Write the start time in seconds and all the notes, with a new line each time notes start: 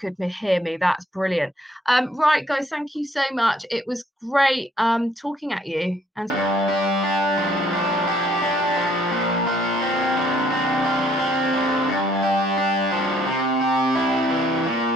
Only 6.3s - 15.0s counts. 6.34 G2
6.68 G4
7.03 D4
7.38 F3
7.73 D4
8.07 G4
8.42 D4
8.76 F3
9.11 A#2
9.47 F4
9.81 C4
10.16 D3
10.50 C4
10.85 F4
11.19 C4
11.53 D3
11.88 G2
12.23 G4
12.57 D4
12.91 F3
13.26 C3
13.61 G4
13.95 E4
14.30 E3
14.65 A#2